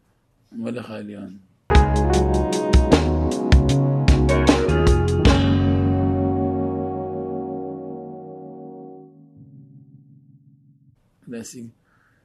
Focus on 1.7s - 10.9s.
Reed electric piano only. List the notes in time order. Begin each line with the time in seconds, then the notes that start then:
1.71 G#3 G#4
2.05 F4
2.10 F#3 F#4
2.90 B3 D#4 F#4
4.08 B3 D#4 F#4
5.19 D#3 G#3
5.27 A#3 C#4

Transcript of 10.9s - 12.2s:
להשיג.